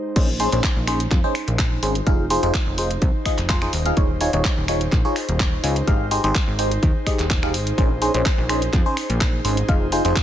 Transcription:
Already playing: analog synth pad G#3 D#4 C5, fm electric piano D#4 G4 G#4 C5
0.16 analog synth bass A#1, fm electric piano C#4 D#4 G#4 C5, kick, closed hi-hat, crash
0.40 fm electric piano C#4 D#4 G#4 C5, open hi-hat
0.52 analog synth bass A#1, fm electric piano C#4 D#4 G#4 C5, closed hi-hat
0.64 kick, clap, closed hi-hat
0.76 analog synth bass A#1
0.87 fm electric piano C#4 D#4 G#4 C5, finger snap, open hi-hat
1.00 closed hi-hat
1.11 analog synth bass F2, kick, clap, closed hi-hat
1.24 fm electric piano C#4 D#4 G#4 C5
1.35 finger snap, open hi-hat
1.48 analog synth bass A#1, closed hi-hat
1.59 kick, clap, closed hi-hat
1.83 analog synth bass G#1, fm electric piano C#4 D#4 G#4 C5, open hi-hat
1.95 closed hi-hat
2.06 analog synth bass F1, fm electric piano D#4 F4 G#4 F5, kick, closed hi-hat
2.30 fm electric piano D#4 F4 G#4 C5, open hi-hat
2.43 analog synth bass F1, fm electric piano D#4 F4 G#4 C5, closed hi-hat
2.54 kick, clap, closed hi-hat
2.67 analog synth bass F1
2.78 fm electric piano D#4 F4 G#4 C5, analog synth pad G#4, open hi-hat
2.91 closed hi-hat
3.02 analog synth bass C2, kick, closed hi-hat
3.26 fm electric piano D#4 F4 G#4 D#5, finger snap, kick, open hi-hat
3.38 analog synth bass F1, clap, closed hi-hat
3.49 fm electric piano D#4 F4 G#4 C5, kick, clap, closed hi-hat
3.62 fm electric piano D#4 F4 G#4 C5, finger snap
3.73 analog synth bass D#1, open hi-hat
3.86 fm electric piano D#4 F4 G#4 F5, closed hi-hat
3.97 analog synth bass D#1, fm electric piano D#4 F4 G#4 C#5, kick, closed hi-hat
4.21 fm electric piano D#4 F4 G#4 C#5, open hi-hat
4.33 analog synth bass D#1, fm electric piano D#4 F4 G#4 C#5, closed hi-hat
4.44 kick, clap, closed hi-hat
4.57 analog synth bass D#1
4.68 fm electric piano D#4 F4 G#4 C#5, finger snap, open hi-hat
4.81 closed hi-hat
4.92 analog synth bass A#1, kick, clap, closed hi-hat
5.05 fm electric piano D#4 F4 G#4 C#5
5.16 finger snap, open hi-hat
5.29 analog synth bass D#1, closed hi-hat
5.40 kick, clap, closed hi-hat
5.64 analog synth bass C#2, fm electric piano D#4 F4 G#4 C#5, open hi-hat
5.76 closed hi-hat
5.87 analog synth bass G#1, fm electric piano D#4 G4 G#4 F5, kick, closed hi-hat
6.11 fm electric piano D#4 G4 G#4 C5, open hi-hat
6.24 analog synth bass G#1, fm electric piano D#4 G4 G#4 C5, closed hi-hat
6.35 kick, clap, closed hi-hat
6.48 analog synth bass G#1
6.59 fm electric piano D#4 G4 G#4 C5, open hi-hat
6.71 closed hi-hat
6.83 analog synth bass D#2, kick, closed hi-hat
7.06 fm electric piano D#4 G4 G#4 D#5, finger snap, kick, open hi-hat
7.19 analog synth bass D#1, clap, closed hi-hat
7.30 kick, clap, closed hi-hat
7.43 fm electric piano D#4 G4 G#4 F5, finger snap
7.54 analog synth bass G#1, open hi-hat
7.67 closed hi-hat
7.78 analog synth bass A#1, fm electric piano C#4 D#4 G#4 C5, kick, closed hi-hat
8.02 fm electric piano C#4 D#4 G#4 C5, open hi-hat
8.14 analog synth bass A#1, fm electric piano C#4 D#4 G#4 C5, closed hi-hat
8.26 kick, clap, closed hi-hat
8.38 analog synth bass A#1
8.49 fm electric piano C#4 D#4 G#4 C5, finger snap, open hi-hat
8.62 closed hi-hat
8.73 analog synth bass F2, kick, clap, closed hi-hat
8.86 fm electric piano C#4 D#4 G#4 C5
8.97 finger snap, open hi-hat
9.10 analog synth bass A#1, closed hi-hat
9.21 kick, clap, closed hi-hat
9.45 analog synth bass G#1, fm electric piano C#4 D#4 G#4 C5, open hi-hat
9.57 closed hi-hat
9.69 analog synth bass F1, fm electric piano D#4 F4 G#4 F5, kick, closed hi-hat
9.92 fm electric piano D#4 F4 G#4 C5, open hi-hat
10.05 analog synth bass F1, fm electric piano D#4 F4 G#4 C5, closed hi-hat
10.16 kick, clap, closed hi-hat

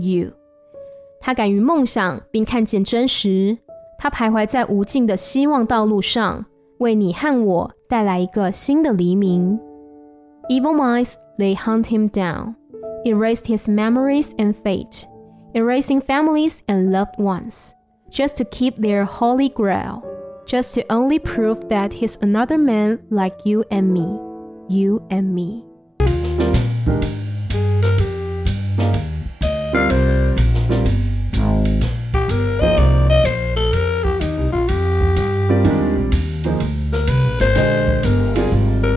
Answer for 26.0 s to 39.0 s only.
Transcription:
26.06 upright bass D#2, alto saxophone F4, ride
26.22 snare
26.38 grand piano G3 C4 F4 A#4 D5, snare
26.53 upright bass A#2, snare, hi-hat pedal, ride
26.86 grand piano D#3 G#3 D4 G4 A#4, kick
27.02 upright bass G#2, ride
27.50 upright bass G2, alto saxophone G#4, hi-hat pedal, ride
27.82 alto saxophone A#4, snare, ride
27.98 upright bass F2, alto saxophone G4, ride
28.45 upright bass G2, hi-hat pedal, ride
28.78 grand piano A#3 D#4 G#4 D5 F5, snare
28.93 upright bass D#2, ride
29.25 muted upright bass stroke
29.41 upright bass D2, alto saxophone D#5, hi-hat pedal, ride
29.73 grand piano G3 C4 F4 A#4 D5, alto saxophone F5
29.89 upright bass C2, alto saxophone C5, ride
30.37 upright bass A#1, hi-hat pedal, ride
30.54 snare
30.69 grand piano G3 C4 F4 A#4 D5, snare
30.84 upright bass G1, ride
31.33 upright bass G#1, hi-hat pedal, ride
31.65 ride
31.80 upright bass A#1, snare, ride
32.14 alto saxophone G4, kick, ride
32.28 upright bass G1, alto saxophone A#4, hi-hat pedal, ride
32.61 grand piano F3 A#3 D#4 G#4 C5, alto saxophone D#5, kick
32.77 upright bass C2, alto saxophone D5, ride
33.10 alto saxophone D#5
33.24 upright bass A#1, alto saxophone C5, hi-hat pedal, ride
33.56 alto saxophone A4, ride
33.72 upright bass F2, alto saxophone A#4, ride
34.04 alto saxophone G4, kick
34.20 upright bass D#2, alto saxophone D#4, hi-hat pedal, ride
34.37 upright bass C2
34.52 upright bass A#1, alto saxophone F4
34.68 upright bass F2, alto saxophone G4, ride
35.01 kick
35.16 upright bass G2, hi-hat pedal, ride
35.49 grand piano G3 C4 F4 A#4 D5
35.64 upright bass F2, grand piano D#3 G#3 D4 G4 A#4, ride
35.80 upright bass D#2
35.97 upright bass A#1
36.12 upright bass D#2, hi-hat pedal, ride
36.44 grand piano F3 A#3 D#4 G#4 C5, ride
36.60 upright bass D2, ride
36.92 alto saxophone A#4, snare
37.07 upright bass C2, alto saxophone B4, hi-hat pedal, ride
37.24 upright bass A#1
37.40 upright bass G#1, alto saxophone C5, snare, ride
37.55 upright bass A#1, grand piano D3 G#3 G4 C5 D#5, snare, ride
37.88 kick
38.03 upright bass G1, alto saxophone A#4, hi-hat pedal, ride
38.35 grand piano G3 C4 F4 A#4 D5, alto saxophone G#4, ride
38.52 upright bass G#1
38.83 alto saxophone A#4

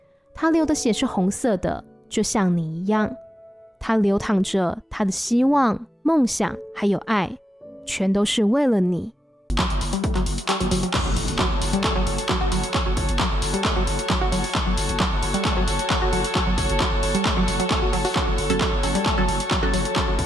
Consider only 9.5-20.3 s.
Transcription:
9.59 synth arpeggio sound F#3, kick, clap, closed hi-hat
9.70 808-style bass F#1, closed hi-hat
9.81 808-style bass F#1, open hi-hat
9.93 synth arpeggio sound G3, closed hi-hat
10.04 synth arpeggio sound A3, kick, closed hi-hat
10.15 808-style bass F#1, synth arpeggio sound F#3, clap, closed hi-hat
10.26 808-style bass F#1, open hi-hat
10.38 closed hi-hat
10.49 synth arpeggio sound G3, clap, closed hi-hat
10.60 808-style bass F#1, synth arpeggio sound F#3, closed hi-hat
10.71 808-style bass F#1, synth arpeggio sound F#3, open hi-hat
10.83 synth arpeggio sound F#3, closed hi-hat
10.94 synth arpeggio sound F#3, string section F#4, kick, clap, closed hi-hat, crash, impact
11.06 808-style bass F#1, synth arpeggio sound F#3, string section A4
11.16 808-style bass F#1, open hi-hat
11.28 808-style bass F#1, closed hi-hat
11.34 string section C#5 A5
11.39 synth arpeggio sound F#3, kick, clap, closed hi-hat
11.51 808-style bass F#1
11.62 808-style bass F#1, open hi-hat
11.73 synth arpeggio sound G3, closed hi-hat
11.84 synth arpeggio sound A3, kick, clap, closed hi-hat
11.96 808-style bass F#1, synth arpeggio sound F#3
12.07 808-style bass F#1, open hi-hat
12.18 closed hi-hat
12.29 synth arpeggio sound F#3, kick, clap, closed hi-hat
12.41 808-style bass F#1, synth arpeggio sound F#4
12.52 808-style bass F#1, synth arpeggio sound F#3, open hi-hat
12.63 closed hi-hat
12.74 synth arpeggio sound F#3, kick, clap, closed hi-hat
12.86 808-style bass F#1, synth arpeggio sound F#3
12.97 808-style bass F#1, kick, open hi-hat
13.09 808-style bass F#1, closed hi-hat
13.19 synth arpeggio sound F#3, kick, clap, closed hi-hat
13.31 808-style bass F#1
13.42 808-style bass F#1, open hi-hat
13.54 synth arpeggio sound G3, closed hi-hat
13.64 synth arpeggio sound A3, kick, clap, closed hi-hat
13.76 808-style bass F#1, synth arpeggio sound F#3
13.87 808-style bass F#1, open hi-hat
13.99 closed hi-hat
14.10 synth arpeggio sound F#3, kick, clap, closed hi-hat
14.21 808-style bass F#1, synth arpeggio sound F#4
14.32 808-style bass F#1, synth arpeggio sound F#3, open hi-hat
14.44 open hi-hat
14.55 synth arpeggio sound F#3, kick, clap, closed hi-hat
14.66 808-style bass F#1, synth arpeggio sound F#3
14.77 808-style bass F#1, open hi-hat
14.89 808-style bass F#1, closed hi-hat
15.00 synth arpeggio sound F#3, kick, clap, closed hi-hat
15.12 808-style bass F#1
15.22 808-style bass F#1, open hi-hat
15.34 synth arpeggio sound G3, closed hi-hat
15.45 synth arpeggio sound A3, kick, clap, closed hi-hat
15.57 808-style bass F#1, synth arpeggio sound F#3
15.68 808-style bass F#1, open hi-hat
15.79 closed hi-hat
15.90 synth arpeggio sound F#3, kick, clap, closed hi-hat
16.02 808-style bass F#1, synth arpeggio sound F#4
16.13 808-style bass F#1, synth arpeggio sound F#3, open hi-hat
16.24 closed hi-hat
16.35 synth arpeggio sound F#3, kick, clap, closed hi-hat
16.47 808-style bass F#1, synth arpeggio sound F#3
16.58 808-style bass F#1, kick, open hi-hat
16.70 808-style bass F#1, closed hi-hat
16.80 synth arpeggio sound F#3, kick, clap, closed hi-hat
16.92 808-style bass F#1
17.03 808-style bass F#1, open hi-hat
17.14 synth arpeggio sound G3, closed hi-hat
17.25 synth arpeggio sound A3, kick, clap, closed hi-hat
17.37 808-style bass F#1, synth arpeggio sound F#3
17.48 808-style bass F#1, open hi-hat
17.60 synth arpeggio sound F#3, closed hi-hat
17.71 synth arpeggio sound A3, kick, clap, closed hi-hat
17.82 808-style bass F#1, synth arpeggio sound F#4
17.93 808-style bass F#1, synth arpeggio sound F#3, open hi-hat
18.05 synth arpeggio sound F#4, open hi-hat
18.16 synth stab F#3 C#4 A4, synth arpeggio sound F#3, kick, clap
18.27 808-style bass F#1, synth arpeggio sound F#3
18.38 808-style bass F#1, open hi-hat
18.50 808-style bass F#1, synth stab F#3 C#4 A4, closed hi-hat
18.61 synth arpeggio sound F#3, kick, clap, closed hi-hat
18.73 808-style bass F#1
18.83 808-style bass F#1, synth stab F#3 C#4 A4, open hi-hat
18.95 synth arpeggio sound G3, closed hi-hat
19.06 synth arpeggio sound A3, kick, clap, closed hi-hat
19.18 808-style bass F#1, synth arpeggio sound F#3, synth stab F#3 C#4 A4
19.28 808-style bass F#1, open hi-hat
19.40 closed hi-hat
19.51 synth arpeggio sound F#3, kick, clap, closed hi-hat
19.63 808-style bass F#1, synth stab F#3 C#4 A4, synth arpeggio sound F#4
19.74 808-style bass F#1, synth arpeggio sound F#3, open hi-hat
19.85 closed hi-hat
19.96 synth stab F#3 C#4 A4, synth arpeggio sound F#3, kick, clap, closed hi-hat
20.08 808-style bass F#1, synth arpeggio sound F#3
20.19 808-style bass F#1, kick, open hi-hat

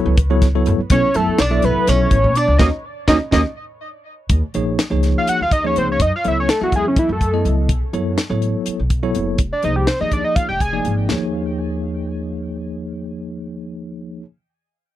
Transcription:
Already playing: tine electric piano F#3 B3 E4 A4 C#5, hollow-body jazz guitar B3, analog synth lead B4
0.06 upright bass C#2
0.17 kick, closed hi-hat
0.30 tine electric piano F#3 B3 E4 A4 C#5
0.42 kick, snare, closed hi-hat
0.55 tine electric piano F#3 B3 E4 A4 C#5
0.66 upright bass F#2, closed hi-hat
0.79 muted upright bass stroke
0.90 upright bass B1, tine electric piano F#3 B3 E4 A4 C#5, hollow-body jazz guitar C#4, analog synth lead C#5, kick, closed hi-hat
1.14 upright bass F#2, tine electric piano F#3 B3 E4 A4 E5, hollow-body jazz guitar A3, analog synth lead A4, closed hi-hat
1.28 muted upright bass stroke
1.38 upright bass B1, hollow-body jazz guitar D4, analog synth lead D5, snare, closed hi-hat
1.51 tine electric piano F#3 B3 E4 A4 E5
1.62 upright bass B1, hollow-body jazz guitar B3, analog synth lead B4, closed hi-hat
1.76 muted upright bass stroke
1.87 upright bass B1, hollow-body jazz guitar C#4, analog synth lead C#5, snare, closed hi-hat
2.11 upright bass A1, kick, closed hi-hat
2.24 upright bass B2
2.35 hollow-body jazz guitar D4, analog synth lead D5, closed hi-hat
2.48 upright bass C#2
2.58 upright bass D#2, hollow-body jazz guitar A#3 C#4 D#4, tine electric piano C#4 D#4 F#4, analog synth lead D#5, kick, snare
3.08 upright bass D#2, hollow-body jazz guitar A#3 C#4 D#4, tine electric piano C#4 D#4 F#4, analog synth lead D#5, kick, snare
3.31 upright bass D#2, hollow-body jazz guitar A#3 C#4 D#4, tine electric piano C#4 D#4 F#4, analog synth lead D#5, kick, snare
4.29 upright bass D#2, kick, closed hi-hat
4.54 upright bass A#1, tine electric piano F3 A#3 D#4 G#4 C#5, closed hi-hat
4.79 snare, closed hi-hat
4.90 upright bass C#2, tine electric piano F3 A#3 D#4 G#4 C#5
5.03 snare, closed hi-hat
5.18 analog synth lead F5
5.27 analog synth lead F#5, muted upright bass stroke, closed hi-hat
5.41 upright bass D#2, analog synth lead F5
5.51 analog synth lead D#5, kick, closed hi-hat
5.64 tine electric piano F3 A#3 D#4 G#4 C#5, analog synth lead C#5
5.76 upright bass C#2, analog synth lead C5, closed hi-hat
5.92 analog synth lead C#5
6.00 upright bass F#2, analog synth lead D#5, kick, closed hi-hat
6.16 analog synth lead F5
6.24 upright bass C#2, tine electric piano F#3 B3 E4 A4 C#5, analog synth lead E5, closed hi-hat
6.40 analog synth lead C#5
6.49 analog synth lead A4, snare, closed hi-hat
6.61 upright bass E2, tine electric piano F#3 B3 E4 A4 E5, analog synth lead F#4
6.72 analog synth lead G#4, kick, closed hi-hat
6.88 analog synth lead C#4
6.96 analog synth lead E4, muted upright bass stroke, kick, closed hi-hat
7.09 upright bass F#2, analog synth lead A4
7.21 kick, closed hi-hat
7.33 tine electric piano F#3 B3 E4 A4 D#5
7.45 upright bass C#2, closed hi-hat
7.69 upright bass B1, kick, closed hi-hat
7.93 upright bass F#2, tine electric piano F#3 B3 E4 A4 C#5, closed hi-hat
8.18 snare, closed hi-hat
8.30 upright bass A1, tine electric piano F#3 B3 E4 A4 C#5
8.42 closed hi-hat
8.66 muted upright bass stroke, closed hi-hat
8.80 upright bass B1
8.90 kick, closed hi-hat
9.03 tine electric piano F#3 B3 E4 A4 C#5
9.15 upright bass F#1, closed hi-hat
9.38 upright bass F1, kick, closed hi-hat
9.53 analog synth lead D5
9.63 upright bass C2, tine electric piano F3 A#3 D#4 G#4 C5, analog synth lead D#5, closed hi-hat
9.76 analog synth lead G4
9.87 analog synth lead C5, snare, closed hi-hat
10.00 upright bass D#2, tine electric piano F3 A#3 D#4 G#4 D5, analog synth lead D#5
10.11 analog synth lead D5, kick, closed hi-hat
10.25 analog synth lead D#5
10.36 analog synth lead F5, muted upright bass stroke, kick, closed hi-hat
10.49 upright bass F1, analog synth lead G5
10.60 analog synth lead G#5, kick, closed hi-hat
10.73 tine electric piano F3 A#3 D#4 G#4 D5
10.85 upright bass G#1, closed hi-hat
11.08 upright bass D#2, tine electric piano F3 A#3 D#4 G#4 C#5, snare

